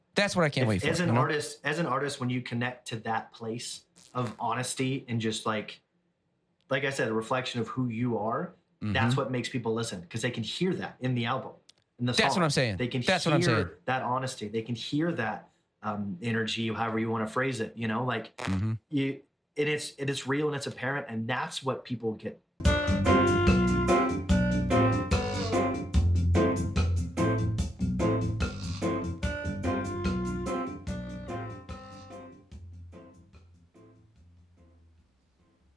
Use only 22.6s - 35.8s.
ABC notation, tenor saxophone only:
X:1
M:4/4
L:1/16
Q:1/4=73
K:Gmix
V:1 name="Tenor saxophone"
D2 F4 E z D2 C2 B,3 z | z16 | D2 F4 E z D2 C2 C3 z | z16 |]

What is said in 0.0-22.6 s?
That's what I can't wait for. as an you know? artist as an artist when you connect to that place of honesty and just like like i said a reflection of who you are Mm-hmm. that's what makes people listen because they can hear that in the album in the That's song. what I'm saying. they can That's hear what I'm saying. that honesty they can hear that um, energy however you want to phrase it you know like Mm-hmm. you it is it is real and it's apparent and that's what people get